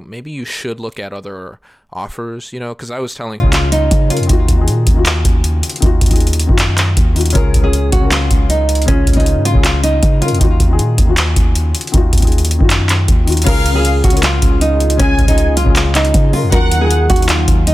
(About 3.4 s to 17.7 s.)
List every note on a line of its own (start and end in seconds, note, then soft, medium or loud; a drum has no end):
3.40 3.89 C#2 loud
3.40 4.08 C#3 medium
3.40 3.42 C#4 medium
3.40 4.00 C#4 medium
3.40 3.44 F4 medium
3.40 3.46 G#4 loud
3.40 4.13 A#4 medium
3.40 kick medium
3.44 4.01 F4 medium
3.44 4.02 G#4 medium
3.53 3.69 F4 medium
3.53 clap loud
3.53 closed hi-hat medium
3.72 4.08 D#4 medium
3.72 closed hi-hat medium
3.91 4.21 C#3 loud
3.91 kick medium
3.91 closed hi-hat medium
4.08 4.25 C#3 medium
4.08 4.26 C#4 medium
4.08 4.26 F4 medium
4.08 4.27 F4 medium
4.08 closed hi-hat medium
4.13 4.28 A#4 medium
4.13 closed hi-hat soft
4.20 4.29 F2 medium
4.20 closed hi-hat soft
4.26 4.48 D#2 loud
4.26 4.52 D#3 medium
4.26 4.53 D#4 medium
4.26 4.54 F4 medium
4.26 kick loud
4.26 closed hi-hat medium
4.32 4.55 F#4 loud
4.48 4.69 D#2 loud
4.48 kick medium
4.48 closed hi-hat medium
4.56 4.90 D#3 medium
4.56 4.91 D#4 medium
4.56 4.92 F4 medium
4.61 4.92 G#4 medium
4.68 4.86 A#2 loud
4.68 closed hi-hat medium
4.87 5.23 D#2 loud
4.87 kick medium
4.87 closed hi-hat medium
4.94 5.60 D#3 medium
4.94 5.61 D#4 medium
4.94 5.62 F4 medium
4.99 5.63 F#4 medium
5.06 clap loud
5.06 closed hi-hat medium
5.25 5.62 D#2 loud
5.25 kick medium
5.25 closed hi-hat medium
5.44 closed hi-hat medium
5.63 closed hi-hat medium
5.70 closed hi-hat soft
5.76 closed hi-hat soft
5.80 6.01 D#2 loud
5.80 6.06 D#3 medium
5.80 6.07 D#4 medium
5.80 6.08 F4 medium
5.80 kick loud
5.80 closed hi-hat medium
5.86 6.09 F#4 loud
6.01 6.47 D#2 loud
6.01 kick medium
6.01 closed hi-hat medium
6.06 6.42 D#3 medium
6.06 6.43 D#4 medium
6.06 closed hi-hat medium
6.11 6.44 F4 medium
6.11 6.45 G#4 medium
6.11 kick medium
6.11 closed hi-hat medium
6.16 closed hi-hat medium
6.20 closed hi-hat soft
6.27 closed hi-hat medium
6.33 closed hi-hat medium
6.40 closed hi-hat medium
6.47 6.95 F#2 loud
6.47 7.06 D#3 medium
6.47 7.06 D#4 medium
6.47 7.07 F4 medium
6.47 kick loud
6.52 7.08 F#4 medium
6.59 clap loud
6.59 closed hi-hat medium
6.78 clap medium
6.78 closed hi-hat medium
6.97 7.34 D#2 loud
6.97 kick medium
6.97 closed hi-hat medium
7.13 7.31 D#3 medium
7.13 7.32 D#4 medium
7.13 7.33 F4 medium
7.13 closed hi-hat soft
7.13 open hi-hat soft
7.19 7.34 F#4 medium
7.19 closed hi-hat soft
7.26 closed hi-hat medium
7.30 7.58 C#3 loud
7.30 7.59 C#4 medium
7.30 closed hi-hat medium
7.35 7.53 C#2 loud
7.35 7.60 F4 medium
7.35 7.61 G#4 loud
7.35 7.62 A#4 medium
7.35 kick loud
7.35 closed hi-hat medium
7.54 7.91 C#2 loud
7.54 kick medium
7.54 closed hi-hat medium
7.61 7.95 C#3 medium
7.61 7.96 C#4 medium
7.61 7.97 F4 medium
7.61 7.91 G#4 medium
7.66 7.98 G#4 medium
7.73 closed hi-hat medium
7.92 8.29 C#2 loud
7.92 8.08 F#4 medium
7.92 kick medium
7.92 closed hi-hat medium
7.99 8.66 C#3 medium
7.99 8.67 C#4 medium
7.99 8.68 F4 medium
8.05 8.69 A#4 medium
8.11 8.47 F4 loud
8.11 clap loud
8.11 closed hi-hat medium
8.31 8.86 C#2 loud
8.31 kick medium
8.31 closed hi-hat medium
8.50 8.86 D#4 medium
8.50 closed hi-hat medium
8.69 closed hi-hat medium
8.75 closed hi-hat medium
8.82 9.11 C#3 medium
8.82 closed hi-hat soft
8.87 9.06 C#2 loud
8.87 9.12 C#4 medium
8.87 9.15 C#4 loud
8.87 9.13 F4 medium
8.87 9.14 G#4 loud
8.87 kick loud
8.87 closed hi-hat medium
9.07 9.37 C#2 loud
9.07 kick medium
9.07 closed hi-hat medium
9.13 9.48 C#3 medium
9.13 9.49 C#4 medium
9.13 9.44 D#4 medium
9.13 kick medium
9.13 closed hi-hat medium
9.17 9.50 F4 medium
9.17 9.51 G#4 medium
9.17 closed hi-hat soft
9.26 closed hi-hat medium
9.36 9.54 G#2 loud
9.45 9.61 F4 medium
9.45 closed hi-hat medium
9.52 10.01 C#2 loud
9.52 10.11 C#3 medium
9.52 10.12 C#4 medium
9.52 10.13 F4 medium
9.52 kick medium
9.57 10.13 G#4 medium
9.64 9.80 F4 medium
9.64 clap loud
9.64 closed hi-hat medium
9.84 10.19 D#4 medium
9.84 closed hi-hat medium
10.03 10.33 C#3 loud
10.03 kick medium
10.03 closed hi-hat medium
10.19 10.37 C#3 medium
10.19 10.38 C#4 medium
10.19 10.38 F4 medium
10.19 10.39 F4 medium
10.19 closed hi-hat medium
10.25 10.40 A#4 medium
10.25 closed hi-hat soft
10.31 10.40 F2 loud
10.31 closed hi-hat soft
10.38 10.59 D#2 loud
10.38 10.64 D#3 medium
10.38 10.65 D#4 medium
10.38 10.66 F4 medium
10.38 kick loud
10.38 closed hi-hat medium
10.43 10.67 F#4 loud
10.60 10.81 D#2 loud
10.60 kick medium
10.60 closed hi-hat medium
10.67 11.01 D#3 medium
10.67 11.02 D#4 medium
10.67 11.03 F4 medium
10.73 11.04 G#4 medium
10.79 10.97 A#2 loud
10.79 closed hi-hat medium
10.98 11.35 D#2 loud
10.98 kick medium
10.98 closed hi-hat medium
11.05 11.72 D#3 medium
11.05 11.73 D#4 medium
11.05 11.74 F4 medium
11.10 11.75 F#4 medium
11.17 clap loud
11.17 closed hi-hat medium
11.36 11.73 D#2 loud
11.36 kick medium
11.36 closed hi-hat medium
11.55 closed hi-hat medium
11.75 closed hi-hat medium
11.81 closed hi-hat soft
11.87 closed hi-hat soft
11.92 12.12 D#2 loud
11.92 12.17 D#3 loud
11.92 12.18 D#4 medium
11.92 12.19 F4 medium
11.92 kick loud
11.92 closed hi-hat medium
11.97 12.20 F#4 loud
12.13 12.59 D#2 loud
12.13 kick medium
12.13 closed hi-hat medium
12.18 12.54 D#3 medium
12.18 12.55 D#4 medium
12.18 closed hi-hat medium
12.22 12.55 F4 medium
12.22 12.56 G#4 medium
12.22 kick medium
12.22 closed hi-hat medium
12.27 closed hi-hat soft
12.32 closed hi-hat soft
12.38 closed hi-hat medium
12.45 closed hi-hat medium
12.51 closed hi-hat medium
12.59 13.06 F#2 loud
12.59 13.17 D#3 medium
12.59 13.18 D#4 medium
12.59 13.19 F4 medium
12.59 kick medium
12.64 13.20 F#4 medium
12.70 clap loud
12.70 closed hi-hat medium
12.89 clap medium
12.89 closed hi-hat medium
13.08 13.45 D#2 loud
13.08 kick medium
13.08 closed hi-hat medium
13.25 13.43 D#3 medium
13.25 13.43 D#4 medium
13.25 13.44 F4 medium
13.25 closed hi-hat soft
13.25 open hi-hat soft
13.30 13.45 F#4 medium
13.30 closed hi-hat soft
13.37 closed hi-hat medium
13.42 13.70 C#3 loud
13.42 13.71 C#4 medium
13.42 closed hi-hat medium
13.46 14.02 C#2 loud
13.46 16.49 C#3 medium
13.46 16.49 C#4 medium
13.46 16.49 F4 medium
13.46 13.72 F4 medium
13.46 16.49 G#4 medium
13.46 13.73 G#4 loud
13.46 13.74 A#4 loud
13.46 13.82 F5 loud
13.46 kick loud
13.46 closed hi-hat medium
13.46 crash loud
13.66 closed hi-hat medium
13.72 14.07 C#3 medium
13.72 14.08 C#4 medium
13.72 14.08 F4 medium
13.72 14.02 G#4 medium
13.78 14.09 G#4 medium
13.85 closed hi-hat medium
14.04 14.41 C#2 loud
14.04 14.20 F#4 medium
14.04 kick medium
14.04 closed hi-hat medium
14.10 14.78 C#3 medium
14.10 14.79 C#4 medium
14.10 closed hi-hat medium
14.14 14.80 F4 medium
14.14 14.80 A#4 medium
14.14 closed hi-hat medium
14.23 14.59 F4 medium
14.23 clap loud
14.23 closed hi-hat medium
14.42 14.97 C#2 loud
14.42 kick medium
14.42 closed hi-hat medium
14.61 14.97 D#4 medium
14.61 closed hi-hat medium
14.80 closed hi-hat soft
14.90 closed hi-hat medium
14.97 15.18 C#2 loud
14.97 15.23 C#3 medium
14.97 15.24 C#4 medium
14.97 15.26 C#4 loud
14.97 15.25 F4 medium
14.97 15.35 G#5 loud
14.97 kick loud
14.97 closed hi-hat medium
15.02 15.25 G#4 loud
15.19 15.28 C#2 loud
15.19 kick medium
15.19 closed hi-hat medium
15.25 15.65 C#2 loud
15.25 15.60 C#3 medium
15.25 15.60 C#4 medium
15.25 15.55 D#4 medium
15.25 15.61 F4 medium
15.25 kick medium
15.25 closed hi-hat medium
15.31 15.62 G#4 medium
15.38 closed hi-hat medium
15.57 15.73 F4 medium
15.57 closed hi-hat medium
15.63 16.12 C#2 loud
15.63 16.22 C#3 medium
15.63 16.23 C#4 medium
15.63 16.24 F4 medium
15.63 kick loud
15.69 16.25 G#4 medium
15.76 15.92 F4 medium
15.76 clap loud
15.76 closed hi-hat medium
15.95 16.31 D#4 medium
15.95 clap medium
15.95 closed hi-hat medium
16.05 closed hi-hat soft
16.14 16.44 C#3 loud
16.14 kick loud
16.14 closed hi-hat medium
16.31 16.48 C#3 medium
16.31 16.49 C#4 medium
16.31 16.49 F4 medium
16.31 16.50 F4 medium
16.31 open hi-hat soft
16.36 16.51 A#4 medium
16.43 16.52 F2 medium
16.49 17.07 D#2 loud
16.49 16.75 D#3 medium
16.49 17.74 D#3 medium
16.49 17.74 F#3 medium
16.49 16.76 D#4 loud
16.49 17.74 D#4 medium
16.49 16.77 F4 medium
16.49 16.79 A#4 loud
16.49 16.88 F#5 loud
16.49 kick loud
16.49 closed hi-hat medium
16.55 16.78 F#4 loud
16.71 closed hi-hat medium
16.79 17.13 D#3 medium
16.79 17.14 D#4 medium
16.79 17.15 F4 medium
16.79 17.08 G#4 medium
16.84 17.15 G#4 medium
16.91 closed hi-hat medium
17.10 17.46 D#2 loud
17.10 17.26 F#4 medium
17.10 kick loud
17.10 closed hi-hat medium
17.16 17.74 D#3 medium
17.16 17.74 D#4 medium
17.16 closed hi-hat medium
17.20 17.74 F#3 medium
17.20 17.74 F4 medium
17.20 closed hi-hat medium
17.29 17.65 F4 medium
17.29 clap loud
17.29 closed hi-hat medium
17.48 17.74 D#2 loud
17.48 kick medium
17.48 closed hi-hat medium
17.67 17.74 D#4 medium
17.67 closed hi-hat medium